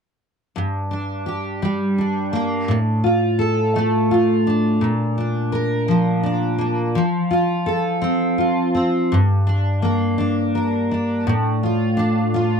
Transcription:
steel-string acoustic guitar
0.56 G2
0.91 D4
1.26 G4
1.62 G3
1.98 D4
2.33 A#3
2.68 A2
3.04 F4
3.39 A4
3.76 A3
4.11 F4
4.47 D4
4.81 A#2
5.18 D4
5.52 A#4
5.88 F3
6.23 D4
6.58 A#3
6.95 F3
7.31 F4
7.66 A4
8.02 C4
8.38 F4
8.75 C4
9.12 G2
9.47 D4
9.82 A#3
10.18 D4
10.55 A#4
10.91 D4
11.27 A2
11.63 F4
11.97 D4
12.34 F4

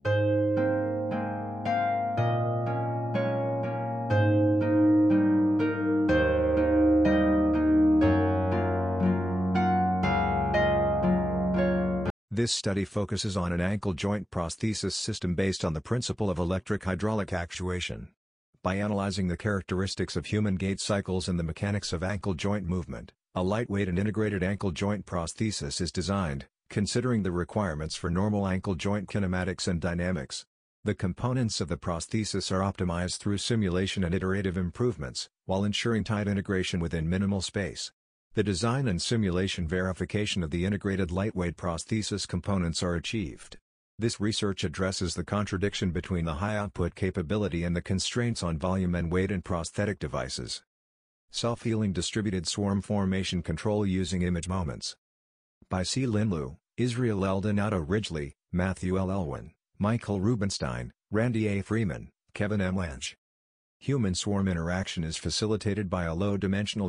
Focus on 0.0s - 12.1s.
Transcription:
harp
0.05 G#2 C5
0.57 A#3 C4
1.11 G#3 A#3 C4
1.65 A#3 C4 F5
2.17 A#2 D#5
2.66 A#3 C#4
3.14 G#3 A#3 C#4 C#5
3.63 A#3 C#4
4.10 G#2 C5
4.61 A#3 D#4
5.10 G3 A#3 D#4
5.59 A#3 D#4 A#4
6.08 D#2 C5
6.57 A#3 D#4
7.05 G3 A#3 D#4 D#5
7.53 A#3 D#4
8.01 F#2 C#5
8.51 A#3 F4
9.00 F#3 A#3
9.06 F4
9.54 A#3 F4 F#5
10.03 C#2 F5
10.53 A#3 F4 D#5
11.03 F#3 A#3 F4
11.54 A#3 F4
11.58 C#5
12.05 F2

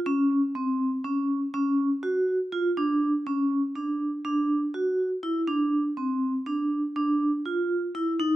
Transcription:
vibraphone
0.06 C#4
0.55 C4
1.05 C#4
1.54 C#4
2.03 F#4
2.52 F4
2.77 D4
3.27 C#4
3.76 D4
4.25 D4
4.74 F#4
5.23 E4
5.48 D4
5.97 C4
6.46 D4
6.96 D4
7.45 F4
7.95 E4
8.20 D#4

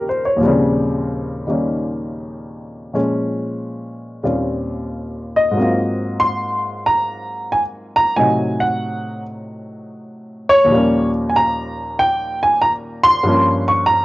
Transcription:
grand piano
Already playing: D#2 A#2 C#3 D#3 F3 G3 A#3 C4 C#4 A#4
0.09 C5
0.25 C#5
0.36 D#2 A#2
0.41 F3 G3
0.46 C#3 C4
1.47 D#3 G3 A#3 C#4 D#4
2.93 A#2 F3 G#3 C#4
4.23 D#2 A#2 G3 C4 C#4 F4
5.36 D#5
5.51 G#2 F#3
5.57 A#3 C4
5.62 F4
6.20 C6
6.86 A#5
7.52 G#5
7.96 A#5
8.16 A2 C3 F#3 D#4 G#5
8.60 F#5
10.49 C#5
10.64 D#2 A#2
10.69 F3 G3
10.74 A#3 C#4
11.30 G#5
11.36 A#5
11.99 G5
12.43 G#5
12.62 A#5
13.04 C6
13.23 G2 F3 A#3
13.29 C#4
13.68 C#6
13.86 A#5

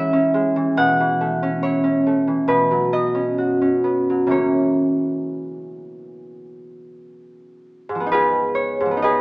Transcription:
harp
Already playing: C#3 E3 G#3 C#4 E4 E5 F#5 G#5 A#5
0.13 C#4
0.34 G#3
0.56 E3
0.77 B2 F#5
1.00 E3
1.21 A3
1.43 C#4
1.63 E4 C#5
1.84 C#4
2.07 A3
2.27 E3
2.48 B2 B4
2.71 F#3
2.93 B3 D#5
3.15 C#4
3.38 F#4
3.61 C#4
3.84 B3
4.10 F#3
4.27 C#3 E3 A#3
4.31 C#4 C#5
7.89 G#2
7.95 F3
8.00 B3
8.06 D#4
8.12 F4 G#4 B4
8.55 C#5
8.80 G#2
8.86 F3
8.91 B3
8.97 D#4
9.02 G#4 B4 D#5

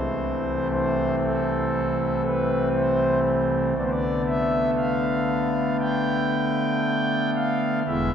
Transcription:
pipe organ
Already playing: C2 C3 E3 A3 C4 C5
0.72 C5
1.24 A4
2.26 B4
2.76 C5
3.77 D3 A3 B3 D5
3.85 C5
3.91 D5
4.28 E5
4.78 F5
5.80 G5
7.36 F5
7.88 E1 E2 G#3 B3 E4 E5

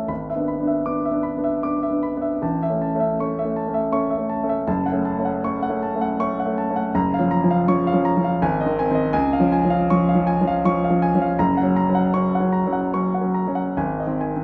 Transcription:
grand piano
Already playing: A3 C#4 E5 A5 C#6
0.08 G#1 B5
0.30 E5
0.35 B3 D4
0.48 B5
0.60 B3 D4
0.67 E5
0.85 B3 D4 D6
1.05 E5
1.11 B3 D4
1.23 B5
1.37 B3 D4
1.44 E5
1.63 B3 D4 D6
1.83 E5
1.89 B3 D4
2.03 B5
2.17 B3 D4
2.22 E5
2.42 A1 A5
2.63 E5
2.70 A3 C#4
2.82 A5
2.95 A3 C#4
3.00 E5
3.20 A3 C#4 C#6
3.39 E5
3.44 A3 C#4
3.56 A5
3.68 A3 C#4
3.74 E5
3.92 A3 C#4 C#6
4.10 E5
4.17 A3 C#4
4.30 A5
4.44 A3 C#4
4.49 E5
4.67 F#1 A5
4.86 F#5
4.92 A3 C#4
5.05 A5
5.19 A3 C#4
5.25 F#5
5.44 A3 C#4 C#6
5.63 F#5
5.70 A3 C#4
5.83 A5
5.95 A3 C#4
6.01 F#5
6.20 A3 C#4 C#6
6.40 F#5
6.46 A3 C#4
6.58 A5
6.70 A3 C#4
6.76 F#5
6.95 F#1 A#5
7.14 F5
7.19 F3 C#4
7.31 A#5
7.44 F3 C#4
7.51 F5
7.68 F3 C#4 C#6
7.87 F5
7.94 F3 C#4
8.05 A#5
8.17 F3 C#4
8.24 F5
8.42 G#1 G#5
8.61 D#5
8.66 D#3 C4
8.79 G#5
8.91 D#3 C4
8.95 D#5
9.13 C#2 G#5
9.33 F5
9.40 F3 C#4
9.52 G#5
9.65 F3 C#4
9.70 F5
9.90 F3 C#4 C#6
10.09 F5
10.15 F3 C#4
10.27 G#5
10.41 F3 C#4
10.47 F5
10.65 F3 C#4 C#6
10.84 F5
10.90 F3 C#4
11.02 G#5
11.15 F3 C#4
11.22 F5
11.39 F#1 A#5
11.57 F#5
11.63 F#3 C#4
11.76 A#5
11.89 F#3 C#4
11.95 F#5
12.14 F#3 C#4 C#6
12.35 F#5
12.40 F#3 C#4
12.53 A#5
12.67 F#3 C#4
12.73 F#5
12.94 F#3 C#4 C#6
13.14 F#5
13.21 F#3 C#4
13.34 A#5
13.48 F#3 C#4
13.55 F#5
13.77 G#1 G#5
14.00 D#5
14.07 D#3 C4
14.21 G#5
14.36 D#3 C4

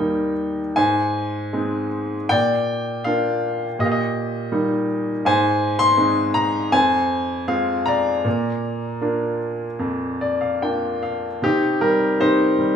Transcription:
grand piano
Already playing: D#2 G3 A#3 A#4 G5
0.00 D#4
0.76 G#2 C5 G#5
1.53 G#3 C4 D#4
2.29 A#2 D5 G5
3.04 A#3 D4 F4 F5
3.79 A#2 G4 D#5
3.86 F5
3.92 D#5
4.52 G3 A#3 D#4
5.25 G#2 C5 G#5
5.79 C6
5.97 G#3 C4 D#4
6.34 A#5
6.72 F2 C5 G#5
7.48 G#3 C4 F4 F5
7.86 D5 A#5
8.25 A#2
9.01 A#3 D4 F4
9.79 F2
10.21 D5
10.41 F5
10.62 A#3 D4 F4 G5
11.03 F5
11.42 C3 C4 D#4 G4
11.81 G3 A#4
12.20 C3 D#4 G4 C5
12.58 G3

